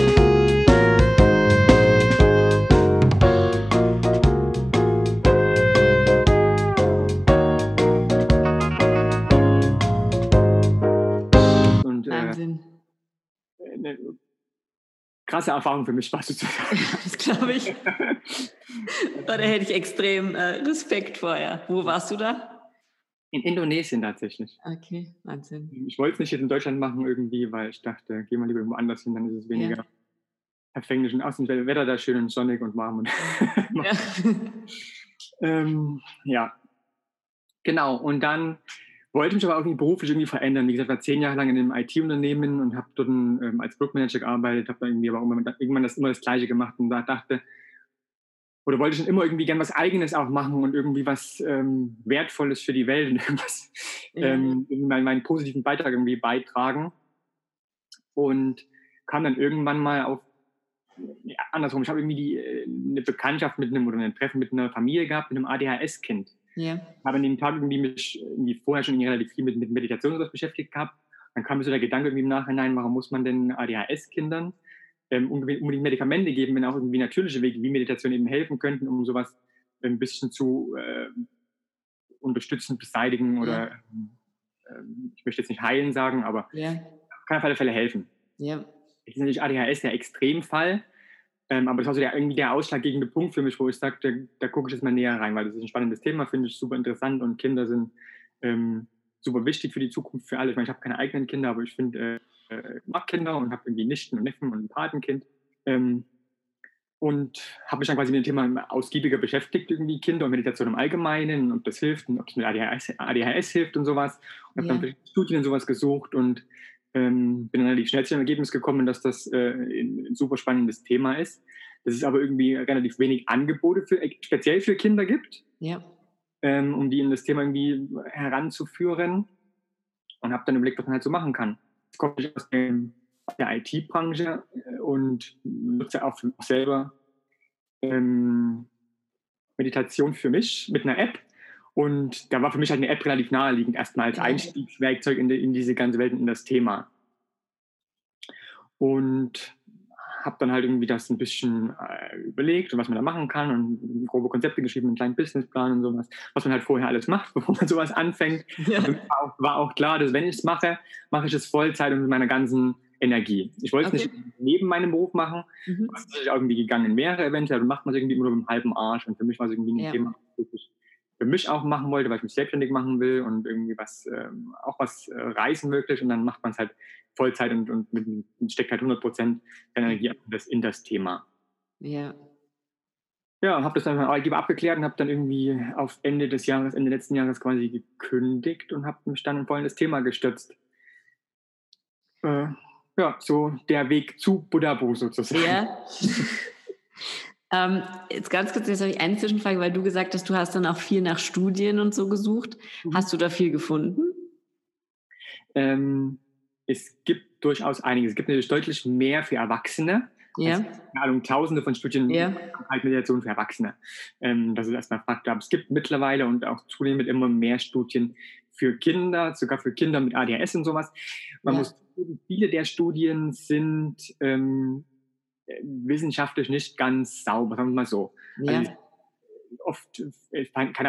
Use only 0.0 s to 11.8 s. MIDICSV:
0, 0, Header, 1, 7, 480
1, 0, Start_track
1, 0, Tempo, 507614
1, 1116, Time_signature, 4, 2, 24, 8
1, 11186, End_track
2, 0, Start_track
2, 0, Title_t, "Harmonica"
2, 0, Program_c, 0, 22
2, 0, Note_on_c, 0, 68, 85
2, 648, Note_on_c, 0, 70, 88
2, 662, Note_off_c, 0, 68, 0
2, 937, Note_on_c, 0, 72, 104
2, 951, Note_off_c, 0, 70, 0
2, 2856, Note_off_c, 0, 72, 0
2, 11186, End_track
3, 0, Start_track
3, 0, Title_t, "Trumpet"
3, 0, Program_c, 1, 56
3, 4960, Note_on_c, 1, 72, 111
3, 5885, Note_off_c, 1, 72, 0
3, 5921, Note_on_c, 1, 68, 85
3, 6661, Note_off_c, 1, 68, 0
3, 11186, End_track
4, 0, Start_track
4, 0, Title_t, "Clean electric guitar"
4, 0, Program_c, 2, 27
4, 7993, Note_on_c, 2, 66, 60
4, 7999, Note_on_c, 2, 63, 53
4, 8133, Note_off_c, 2, 66, 0
4, 8135, Note_on_c, 2, 68, 74
4, 8137, Note_off_c, 2, 63, 0
4, 8142, Note_on_c, 2, 65, 60
4, 8225, Note_off_c, 2, 68, 0
4, 8229, Note_off_c, 2, 65, 0
4, 8234, Note_on_c, 2, 70, 73
4, 8239, Note_on_c, 2, 66, 68
4, 8312, Note_off_c, 2, 70, 0
4, 8316, Note_on_c, 2, 68, 57
4, 8318, Note_off_c, 2, 66, 0
4, 8321, Note_on_c, 2, 65, 61
4, 8461, Note_off_c, 2, 68, 0
4, 8463, Note_off_c, 2, 65, 0
4, 8467, Note_on_c, 2, 66, 61
4, 8471, Note_on_c, 2, 63, 53
4, 8785, Note_off_c, 2, 66, 0
4, 8787, Note_off_c, 2, 63, 0
4, 11186, End_track
5, 0, Start_track
5, 0, Title_t, "Grand piano"
5, 0, Program_c, 3, 0
5, 149, Note_on_c, 3, 58, 67
5, 154, Note_on_c, 3, 65, 64
5, 158, Note_on_c, 3, 66, 70
5, 164, Note_on_c, 3, 70, 72
5, 453, Note_off_c, 3, 58, 0
5, 455, Note_off_c, 3, 65, 0
5, 457, Note_off_c, 3, 66, 0
5, 460, Note_off_c, 3, 70, 0
5, 629, Note_on_c, 3, 58, 73
5, 635, Note_on_c, 3, 65, 68
5, 637, Note_on_c, 3, 66, 64
5, 644, Note_on_c, 3, 73, 79
5, 933, Note_off_c, 3, 58, 0
5, 936, Note_off_c, 3, 65, 0
5, 937, Note_off_c, 3, 66, 0
5, 940, Note_off_c, 3, 73, 0
5, 1113, Note_on_c, 3, 56, 81
5, 1121, Note_on_c, 3, 63, 74
5, 1124, Note_on_c, 3, 44, 68
5, 1126, Note_on_c, 3, 66, 72
5, 1128, Note_on_c, 3, 72, 94
5, 1415, Note_off_c, 3, 56, 0
5, 1419, Note_off_c, 3, 63, 0
5, 1421, Note_off_c, 3, 66, 0
5, 1423, Note_off_c, 3, 72, 0
5, 1586, Note_on_c, 3, 56, 84
5, 1591, Note_on_c, 3, 63, 77
5, 1599, Note_on_c, 3, 66, 80
5, 1601, Note_on_c, 3, 72, 102
5, 1858, Note_off_c, 3, 44, 0
5, 1892, Note_off_c, 3, 56, 0
5, 1894, Note_off_c, 3, 63, 0
5, 1898, Note_off_c, 3, 66, 0
5, 1899, Note_off_c, 3, 72, 0
5, 2068, Note_on_c, 3, 56, 86
5, 2073, Note_on_c, 3, 63, 73
5, 2080, Note_on_c, 3, 66, 78
5, 2085, Note_on_c, 3, 68, 91
5, 2373, Note_off_c, 3, 56, 0
5, 2376, Note_off_c, 3, 63, 0
5, 2379, Note_off_c, 3, 66, 0
5, 2382, Note_off_c, 3, 68, 0
5, 2551, Note_on_c, 3, 56, 80
5, 2557, Note_on_c, 3, 63, 81
5, 2559, Note_on_c, 3, 66, 85
5, 2564, Note_on_c, 3, 70, 89
5, 2855, Note_off_c, 3, 56, 0
5, 2858, Note_off_c, 3, 63, 0
5, 2859, Note_off_c, 3, 66, 0
5, 2862, Note_off_c, 3, 70, 0
5, 3040, Note_on_c, 3, 58, 97
5, 3042, Note_on_c, 3, 65, 104
5, 3047, Note_on_c, 3, 66, 94
5, 3053, Note_on_c, 3, 73, 113
5, 3340, Note_off_c, 3, 58, 0
5, 3341, Note_off_c, 3, 65, 0
5, 3344, Note_off_c, 3, 66, 0
5, 3346, Note_off_c, 3, 73, 0
5, 3517, Note_on_c, 3, 58, 84
5, 3518, Note_on_c, 3, 65, 75
5, 3525, Note_on_c, 3, 66, 66
5, 3530, Note_on_c, 3, 75, 83
5, 3670, Note_off_c, 3, 58, 0
5, 3671, Note_off_c, 3, 65, 0
5, 3674, Note_off_c, 3, 66, 0
5, 3676, Note_off_c, 3, 75, 0
5, 3812, Note_on_c, 3, 58, 73
5, 3819, Note_on_c, 3, 65, 60
5, 3823, Note_on_c, 3, 66, 69
5, 3829, Note_on_c, 3, 75, 80
5, 3909, Note_off_c, 3, 58, 0
5, 3912, Note_off_c, 3, 65, 0
5, 3914, Note_off_c, 3, 66, 0
5, 3917, Note_off_c, 3, 75, 0
5, 3994, Note_on_c, 3, 58, 74
5, 4000, Note_on_c, 3, 65, 63
5, 4005, Note_on_c, 3, 66, 68
5, 4009, Note_on_c, 3, 68, 77
5, 4298, Note_off_c, 3, 58, 0
5, 4301, Note_off_c, 3, 65, 0
5, 4304, Note_off_c, 3, 66, 0
5, 4306, Note_off_c, 3, 68, 0
5, 4473, Note_on_c, 3, 58, 70
5, 4474, Note_on_c, 3, 65, 73
5, 4482, Note_on_c, 3, 66, 68
5, 4487, Note_on_c, 3, 68, 84
5, 4778, Note_off_c, 3, 58, 0
5, 4779, Note_off_c, 3, 65, 0
5, 4783, Note_off_c, 3, 66, 0
5, 4785, Note_off_c, 3, 68, 0
5, 4957, Note_on_c, 3, 56, 88
5, 4961, Note_on_c, 3, 63, 74
5, 4965, Note_on_c, 3, 44, 57
5, 4968, Note_on_c, 3, 66, 87
5, 4975, Note_on_c, 3, 72, 103
5, 5261, Note_off_c, 3, 56, 0
5, 5263, Note_off_c, 3, 63, 0
5, 5266, Note_off_c, 3, 66, 0
5, 5270, Note_off_c, 3, 72, 0
5, 5429, Note_on_c, 3, 56, 66
5, 5437, Note_on_c, 3, 63, 53
5, 5441, Note_on_c, 3, 66, 56
5, 5447, Note_on_c, 3, 72, 72
5, 5588, Note_off_c, 3, 56, 0
5, 5592, Note_off_c, 3, 63, 0
5, 5594, Note_off_c, 3, 66, 0
5, 5597, Note_off_c, 3, 72, 0
5, 5703, Note_off_c, 3, 44, 0
5, 5728, Note_on_c, 3, 56, 69
5, 5735, Note_on_c, 3, 63, 67
5, 5739, Note_on_c, 3, 66, 65
5, 5743, Note_on_c, 3, 72, 84
5, 5829, Note_off_c, 3, 56, 0
5, 5832, Note_off_c, 3, 63, 0
5, 5834, Note_off_c, 3, 66, 0
5, 5836, Note_off_c, 3, 72, 0
5, 5918, Note_on_c, 3, 56, 59
5, 5921, Note_on_c, 3, 63, 58
5, 5926, Note_on_c, 3, 66, 62
5, 5934, Note_on_c, 3, 75, 70
5, 6222, Note_off_c, 3, 56, 0
5, 6224, Note_off_c, 3, 63, 0
5, 6226, Note_off_c, 3, 66, 0
5, 6230, Note_off_c, 3, 75, 0
5, 6400, Note_on_c, 3, 56, 66
5, 6403, Note_on_c, 3, 63, 55
5, 6408, Note_on_c, 3, 66, 59
5, 6415, Note_on_c, 3, 72, 76
5, 6703, Note_off_c, 3, 56, 0
5, 6705, Note_off_c, 3, 63, 0
5, 6707, Note_off_c, 3, 66, 0
5, 6711, Note_off_c, 3, 72, 0
5, 6877, Note_on_c, 3, 58, 101
5, 6883, Note_on_c, 3, 63, 99
5, 6885, Note_on_c, 3, 51, 73
5, 6887, Note_on_c, 3, 66, 90
5, 6892, Note_on_c, 3, 73, 116
5, 7182, Note_off_c, 3, 58, 0
5, 7185, Note_off_c, 3, 63, 0
5, 7187, Note_off_c, 3, 66, 0
5, 7189, Note_off_c, 3, 73, 0
5, 7350, Note_on_c, 3, 58, 79
5, 7356, Note_on_c, 3, 63, 72
5, 7360, Note_on_c, 3, 66, 67
5, 7365, Note_on_c, 3, 70, 95
5, 7509, Note_off_c, 3, 58, 0
5, 7513, Note_off_c, 3, 63, 0
5, 7514, Note_off_c, 3, 66, 0
5, 7517, Note_off_c, 3, 70, 0
5, 7623, Note_off_c, 3, 51, 0
5, 7653, Note_on_c, 3, 58, 72
5, 7655, Note_on_c, 3, 63, 68
5, 7661, Note_on_c, 3, 66, 60
5, 7667, Note_on_c, 3, 73, 81
5, 7752, Note_off_c, 3, 58, 0
5, 7753, Note_off_c, 3, 63, 0
5, 7756, Note_off_c, 3, 66, 0
5, 7758, Note_off_c, 3, 73, 0
5, 7836, Note_on_c, 3, 58, 68
5, 7838, Note_on_c, 3, 63, 67
5, 7844, Note_on_c, 3, 66, 63
5, 7849, Note_on_c, 3, 73, 84
5, 8141, Note_off_c, 3, 58, 0
5, 8142, Note_off_c, 3, 63, 0
5, 8145, Note_off_c, 3, 66, 0
5, 8147, Note_off_c, 3, 73, 0
5, 8307, Note_on_c, 3, 58, 75
5, 8312, Note_on_c, 3, 63, 67
5, 8319, Note_on_c, 3, 66, 75
5, 8324, Note_on_c, 3, 73, 87
5, 8616, Note_off_c, 3, 58, 0
5, 8618, Note_off_c, 3, 63, 0
5, 8622, Note_off_c, 3, 66, 0
5, 8624, Note_off_c, 3, 73, 0
5, 8794, Note_on_c, 3, 56, 108
5, 8798, Note_on_c, 3, 61, 98
5, 8802, Note_on_c, 3, 44, 71
5, 8806, Note_on_c, 3, 65, 92
5, 8809, Note_on_c, 3, 73, 109
5, 9099, Note_off_c, 3, 56, 0
5, 9101, Note_off_c, 3, 61, 0
5, 9105, Note_off_c, 3, 65, 0
5, 9106, Note_off_c, 3, 73, 0
5, 9281, Note_on_c, 3, 77, 62
5, 9286, Note_on_c, 3, 68, 50
5, 9539, Note_off_c, 3, 44, 0
5, 9562, Note_off_c, 3, 77, 0
5, 9565, Note_off_c, 3, 68, 0
5, 9575, Note_on_c, 3, 73, 57
5, 9579, Note_on_c, 3, 65, 45
5, 9754, Note_on_c, 3, 56, 76
5, 9759, Note_on_c, 3, 63, 69
5, 9764, Note_on_c, 3, 44, 59
5, 9765, Note_on_c, 3, 66, 67
5, 9769, Note_on_c, 3, 72, 81
5, 10030, Note_off_c, 3, 73, 0
5, 10033, Note_off_c, 3, 65, 0
5, 10056, Note_off_c, 3, 56, 0
5, 10059, Note_off_c, 3, 63, 0
5, 10062, Note_off_c, 3, 66, 0
5, 10064, Note_off_c, 3, 72, 0
5, 10227, Note_on_c, 3, 56, 74
5, 10233, Note_on_c, 3, 63, 70
5, 10240, Note_on_c, 3, 66, 67
5, 10244, Note_on_c, 3, 70, 79
5, 10496, Note_off_c, 3, 44, 0
5, 10532, Note_off_c, 3, 56, 0
5, 10534, Note_off_c, 3, 63, 0
5, 10538, Note_off_c, 3, 66, 0
5, 10540, Note_off_c, 3, 70, 0
5, 10708, Note_on_c, 3, 56, 97
5, 10712, Note_on_c, 3, 60, 92
5, 10716, Note_on_c, 3, 63, 91
5, 10718, Note_on_c, 3, 44, 88
5, 10724, Note_on_c, 3, 67, 85
5, 10725, Note_on_c, 3, 72, 114
5, 11010, Note_off_c, 3, 56, 0
5, 11012, Note_off_c, 3, 60, 0
5, 11014, Note_off_c, 3, 63, 0
5, 11018, Note_off_c, 3, 67, 0
5, 11019, Note_off_c, 3, 72, 0
5, 11186, Note_off_c, 3, 44, 0
5, 11186, End_track
6, 0, Start_track
6, 0, Title_t, "Fingered electric bass"
6, 0, Program_c, 4, 33
6, 158, Note_on_c, 4, 37, 89
6, 565, Note_off_c, 4, 37, 0
6, 640, Note_on_c, 4, 33, 88
6, 1046, Note_off_c, 4, 33, 0
6, 1119, Note_on_c, 4, 32, 101
6, 1369, Note_off_c, 4, 32, 0
6, 1412, Note_on_c, 4, 30, 83
6, 1569, Note_off_c, 4, 30, 0
6, 1602, Note_on_c, 4, 34, 91
6, 2008, Note_off_c, 4, 34, 0
6, 2081, Note_on_c, 4, 32, 101
6, 2488, Note_off_c, 4, 32, 0
6, 2560, Note_on_c, 4, 30, 88
6, 2968, Note_off_c, 4, 30, 0
6, 3039, Note_on_c, 4, 30, 87
6, 3291, Note_off_c, 4, 30, 0
6, 3338, Note_on_c, 4, 32, 66
6, 3494, Note_off_c, 4, 32, 0
6, 3524, Note_on_c, 4, 34, 73
6, 3931, Note_off_c, 4, 34, 0
6, 4005, Note_on_c, 4, 37, 77
6, 4255, Note_off_c, 4, 37, 0
6, 4303, Note_on_c, 4, 36, 66
6, 4457, Note_off_c, 4, 36, 0
6, 4481, Note_on_c, 4, 33, 77
6, 4890, Note_off_c, 4, 33, 0
6, 4961, Note_on_c, 4, 32, 92
6, 5214, Note_off_c, 4, 32, 0
6, 5258, Note_on_c, 4, 34, 71
6, 5415, Note_off_c, 4, 34, 0
6, 5443, Note_on_c, 4, 36, 69
6, 5852, Note_off_c, 4, 36, 0
6, 5929, Note_on_c, 4, 32, 81
6, 6336, Note_off_c, 4, 32, 0
6, 6403, Note_on_c, 4, 30, 78
6, 6812, Note_off_c, 4, 30, 0
6, 6885, Note_on_c, 4, 39, 94
6, 7137, Note_off_c, 4, 39, 0
6, 7177, Note_on_c, 4, 32, 80
6, 7335, Note_off_c, 4, 32, 0
6, 7364, Note_on_c, 4, 34, 72
6, 7773, Note_off_c, 4, 34, 0
6, 7848, Note_on_c, 4, 39, 75
6, 8255, Note_off_c, 4, 39, 0
6, 8327, Note_on_c, 4, 33, 75
6, 8734, Note_off_c, 4, 33, 0
6, 8801, Note_on_c, 4, 32, 94
6, 9053, Note_off_c, 4, 32, 0
6, 9100, Note_on_c, 4, 36, 71
6, 9256, Note_off_c, 4, 36, 0
6, 9286, Note_on_c, 4, 34, 80
6, 9691, Note_off_c, 4, 34, 0
6, 9762, Note_on_c, 4, 32, 88
6, 10168, Note_off_c, 4, 32, 0
6, 10714, Note_on_c, 4, 32, 106
6, 10964, Note_off_c, 4, 32, 0
6, 11011, Note_on_c, 4, 34, 90
6, 11166, Note_off_c, 4, 34, 0
6, 11186, End_track
7, 0, Start_track
7, 0, Title_t, "Drums"
7, 64, Note_on_c, 9, 38, 36
7, 159, Note_off_c, 9, 38, 0
7, 160, Note_on_c, 9, 36, 105
7, 162, Note_on_c, 9, 42, 79
7, 255, Note_off_c, 9, 36, 0
7, 257, Note_off_c, 9, 42, 0
7, 454, Note_on_c, 9, 42, 66
7, 549, Note_off_c, 9, 42, 0
7, 639, Note_on_c, 9, 36, 94
7, 640, Note_on_c, 9, 38, 101
7, 643, Note_on_c, 9, 42, 84
7, 734, Note_off_c, 9, 36, 0
7, 735, Note_off_c, 9, 38, 0
7, 738, Note_off_c, 9, 42, 0
7, 936, Note_on_c, 9, 36, 86
7, 940, Note_on_c, 9, 42, 66
7, 1031, Note_off_c, 9, 36, 0
7, 1034, Note_off_c, 9, 42, 0
7, 1119, Note_on_c, 9, 36, 102
7, 1121, Note_on_c, 9, 42, 84
7, 1213, Note_off_c, 9, 36, 0
7, 1216, Note_off_c, 9, 42, 0
7, 1418, Note_on_c, 9, 42, 71
7, 1513, Note_off_c, 9, 42, 0
7, 1596, Note_on_c, 9, 38, 108
7, 1599, Note_on_c, 9, 42, 106
7, 1601, Note_on_c, 9, 36, 81
7, 1691, Note_off_c, 9, 38, 0
7, 1694, Note_off_c, 9, 42, 0
7, 1696, Note_off_c, 9, 36, 0
7, 1895, Note_on_c, 9, 42, 81
7, 1990, Note_off_c, 9, 42, 0
7, 1990, Note_on_c, 9, 38, 35
7, 2082, Note_on_c, 9, 36, 112
7, 2084, Note_off_c, 9, 38, 0
7, 2086, Note_on_c, 9, 42, 86
7, 2177, Note_off_c, 9, 36, 0
7, 2181, Note_off_c, 9, 42, 0
7, 2376, Note_on_c, 9, 42, 68
7, 2470, Note_off_c, 9, 42, 0
7, 2561, Note_on_c, 9, 36, 93
7, 2562, Note_on_c, 9, 38, 57
7, 2656, Note_off_c, 9, 36, 0
7, 2657, Note_off_c, 9, 38, 0
7, 2856, Note_on_c, 9, 45, 88
7, 2945, Note_on_c, 9, 43, 87
7, 2951, Note_off_c, 9, 45, 0
7, 3039, Note_on_c, 9, 36, 93
7, 3039, Note_on_c, 9, 49, 73
7, 3040, Note_off_c, 9, 43, 0
7, 3133, Note_off_c, 9, 36, 0
7, 3133, Note_off_c, 9, 49, 0
7, 3335, Note_on_c, 9, 42, 55
7, 3430, Note_off_c, 9, 42, 0
7, 3513, Note_on_c, 9, 37, 99
7, 3516, Note_on_c, 9, 42, 95
7, 3607, Note_off_c, 9, 37, 0
7, 3610, Note_off_c, 9, 42, 0
7, 3812, Note_on_c, 9, 42, 80
7, 3814, Note_on_c, 9, 37, 33
7, 3907, Note_off_c, 9, 42, 0
7, 3909, Note_off_c, 9, 37, 0
7, 3909, Note_on_c, 9, 37, 31
7, 4003, Note_off_c, 9, 37, 0
7, 4004, Note_on_c, 9, 36, 102
7, 4007, Note_on_c, 9, 42, 74
7, 4099, Note_off_c, 9, 36, 0
7, 4102, Note_off_c, 9, 42, 0
7, 4295, Note_on_c, 9, 42, 58
7, 4389, Note_off_c, 9, 42, 0
7, 4478, Note_on_c, 9, 37, 78
7, 4481, Note_on_c, 9, 42, 71
7, 4573, Note_off_c, 9, 37, 0
7, 4576, Note_off_c, 9, 42, 0
7, 4782, Note_on_c, 9, 42, 53
7, 4876, Note_off_c, 9, 42, 0
7, 4962, Note_on_c, 9, 36, 82
7, 4965, Note_on_c, 9, 42, 86
7, 5057, Note_off_c, 9, 36, 0
7, 5060, Note_off_c, 9, 42, 0
7, 5258, Note_on_c, 9, 42, 61
7, 5353, Note_off_c, 9, 42, 0
7, 5439, Note_on_c, 9, 37, 109
7, 5442, Note_on_c, 9, 42, 87
7, 5534, Note_off_c, 9, 37, 0
7, 5537, Note_off_c, 9, 42, 0
7, 5738, Note_on_c, 9, 42, 73
7, 5832, Note_off_c, 9, 42, 0
7, 5927, Note_on_c, 9, 36, 98
7, 5930, Note_on_c, 9, 42, 79
7, 6022, Note_off_c, 9, 36, 0
7, 6024, Note_off_c, 9, 42, 0
7, 6219, Note_on_c, 9, 42, 57
7, 6314, Note_off_c, 9, 42, 0
7, 6404, Note_on_c, 9, 37, 77
7, 6407, Note_on_c, 9, 42, 65
7, 6498, Note_off_c, 9, 37, 0
7, 6502, Note_off_c, 9, 42, 0
7, 6704, Note_on_c, 9, 42, 55
7, 6798, Note_off_c, 9, 42, 0
7, 6884, Note_on_c, 9, 36, 86
7, 6886, Note_on_c, 9, 42, 78
7, 6978, Note_off_c, 9, 36, 0
7, 6981, Note_off_c, 9, 42, 0
7, 7180, Note_on_c, 9, 42, 62
7, 7275, Note_off_c, 9, 42, 0
7, 7358, Note_on_c, 9, 37, 90
7, 7361, Note_on_c, 9, 42, 89
7, 7453, Note_off_c, 9, 37, 0
7, 7456, Note_off_c, 9, 42, 0
7, 7657, Note_on_c, 9, 42, 77
7, 7659, Note_on_c, 9, 37, 32
7, 7752, Note_off_c, 9, 37, 0
7, 7752, Note_off_c, 9, 42, 0
7, 7752, Note_on_c, 9, 37, 30
7, 7847, Note_off_c, 9, 37, 0
7, 7848, Note_on_c, 9, 36, 96
7, 7852, Note_on_c, 9, 42, 73
7, 7942, Note_off_c, 9, 36, 0
7, 7946, Note_off_c, 9, 42, 0
7, 8141, Note_on_c, 9, 42, 62
7, 8236, Note_off_c, 9, 42, 0
7, 8325, Note_on_c, 9, 37, 94
7, 8328, Note_on_c, 9, 42, 72
7, 8419, Note_off_c, 9, 37, 0
7, 8423, Note_off_c, 9, 42, 0
7, 8621, Note_on_c, 9, 42, 55
7, 8715, Note_off_c, 9, 42, 0
7, 8802, Note_on_c, 9, 36, 90
7, 8805, Note_on_c, 9, 42, 76
7, 8897, Note_off_c, 9, 36, 0
7, 8899, Note_off_c, 9, 42, 0
7, 9097, Note_on_c, 9, 42, 60
7, 9192, Note_off_c, 9, 42, 0
7, 9276, Note_on_c, 9, 37, 86
7, 9279, Note_on_c, 9, 42, 92
7, 9371, Note_off_c, 9, 37, 0
7, 9374, Note_off_c, 9, 42, 0
7, 9570, Note_on_c, 9, 42, 73
7, 9664, Note_off_c, 9, 42, 0
7, 9664, Note_on_c, 9, 37, 28
7, 9759, Note_off_c, 9, 37, 0
7, 9762, Note_on_c, 9, 36, 98
7, 9763, Note_on_c, 9, 42, 68
7, 9857, Note_off_c, 9, 36, 0
7, 9857, Note_off_c, 9, 42, 0
7, 10052, Note_on_c, 9, 42, 57
7, 10146, Note_off_c, 9, 42, 0
7, 10715, Note_on_c, 9, 36, 108
7, 10715, Note_on_c, 9, 49, 104
7, 10809, Note_off_c, 9, 36, 0
7, 10809, Note_off_c, 9, 49, 0
7, 11009, Note_on_c, 9, 51, 57
7, 11104, Note_off_c, 9, 51, 0
7, 11186, End_track
0, 0, End_of_file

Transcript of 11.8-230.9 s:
und Wahnsinn. Äh, eine krasse Erfahrung für mich war sozusagen. das glaube ich. da hätte ich extrem äh, Respekt vorher. Wo warst du da? In Indonesien tatsächlich. Okay, Wahnsinn. Ich wollte es nicht jetzt in Deutschland machen irgendwie, weil ich dachte, gehen wir lieber irgendwo anders hin, dann ist es weniger ja. verfänglich. Und außen Wetter da schön und sonnig und warm. Und ja. ähm, ja, genau. Und dann wollte mich aber auch irgendwie beruflich irgendwie verändern. Wie gesagt, war zehn Jahre lang in einem IT-Unternehmen und habe dort ähm, als Produktmanager gearbeitet, habe irgendwie aber irgendwann, irgendwann das immer das Gleiche gemacht und da dachte, oder wollte schon immer irgendwie gern was Eigenes auch machen und irgendwie was ähm, Wertvolles für die Welt und irgendwas, ja. ähm, meinen, meinen positiven Beitrag irgendwie beitragen. Und kam dann irgendwann mal auf, ja, andersrum, ich habe irgendwie die, äh, eine Bekanntschaft mit einem oder ein Treffen mit einer Familie gehabt, mit einem ADHS-Kind. Ja. Habe an dem Tag irgendwie mich irgendwie vorher schon relativ viel mit, mit Meditation und sowas beschäftigt gehabt. Dann kam mir so der Gedanke irgendwie im Nachhinein, warum muss man denn ADHS-Kindern ähm, unbedingt Medikamente geben, wenn auch irgendwie natürliche Wege wie Meditation eben helfen könnten, um sowas ein bisschen zu äh, unterstützen, beseitigen oder ja. äh, ich möchte jetzt nicht heilen sagen, aber ja. auf alle Fälle helfen. Ja. Jetzt ist natürlich ADHS der Extremfall, ähm, aber das war so der, irgendwie der ausschlaggebende Punkt für mich, wo ich sage, da, da gucke ich jetzt mal näher rein, weil das ist ein spannendes Thema, finde ich super interessant und Kinder sind ähm, super wichtig für die Zukunft für alle. Ich meine, ich habe keine eigenen Kinder, aber ich finde, äh, äh, mag Kinder und habe irgendwie Nichten und Neffen und ein Patenkind. Ähm, und habe mich dann quasi mit dem Thema ausgiebiger beschäftigt, irgendwie Kinder und Meditation im Allgemeinen und das hilft und ob es mit ADHS, ADHS hilft und sowas. Und habe ja. dann Studien und sowas gesucht und ähm, bin dann relativ schnell zu dem Ergebnis gekommen, dass das äh, ein, ein super spannendes Thema ist. Dass es aber irgendwie relativ wenig Angebote für, speziell für Kinder gibt, ja. ähm, um die in das Thema irgendwie heranzuführen. Und habe dann überlegt, was man halt so machen kann. Jetzt komme ich aus der IT-Branche äh, und nutze auch selber ähm, Meditation für mich mit einer App und da war für mich halt eine App relativ naheliegend, erstmal als Einstiegswerkzeug in, die, in diese ganze Welt, in das Thema. Und habe dann halt irgendwie das ein bisschen äh, überlegt und was man da machen kann und grobe Konzepte geschrieben, einen kleinen Businessplan und sowas, was man halt vorher alles macht, bevor man sowas anfängt. Ja. War, auch, war, auch, klar, dass wenn ich es mache, mache ich es Vollzeit und mit meiner ganzen Energie. Ich wollte es okay. nicht neben meinem Beruf machen, mhm. was irgendwie gegangen wäre eventuell, dann macht man es irgendwie nur mit einem halben Arsch und für mich war es irgendwie ein ja. Thema, wirklich für mich auch machen wollte, weil ich mich selbstständig machen will und irgendwie was, ähm, auch was äh, reisen möglich und dann macht man es halt Vollzeit und, und mit, steckt halt 100 Prozent Energie in das, in das Thema. Ja. Ja, habe das dann Arbeitgeber abgeklärt und habe dann irgendwie auf Ende des Jahres, Ende letzten Jahres quasi gekündigt und habe mich dann voll in das Thema gestürzt. Äh, ja, so der Weg zu Buddha sozusagen. Ja. Ähm, jetzt ganz kurz, jetzt habe ich eine Zwischenfrage, weil du gesagt hast, du hast dann auch viel nach Studien und so gesucht. Mhm. Hast du da viel gefunden? Ähm, es gibt durchaus einiges. Es gibt natürlich deutlich mehr für Erwachsene. Ja. Also, keine Ahnung, tausende von Studien ja. halt Meditation für Erwachsene. Ähm, das ist erstmal Fakt. Aber es gibt mittlerweile und auch zunehmend immer mehr Studien für Kinder, sogar für Kinder mit ADHS und sowas. Man ja. muss, viele der Studien sind ähm, wissenschaftlich nicht ganz sauber, sagen wir mal so. Ja. Also oft, keine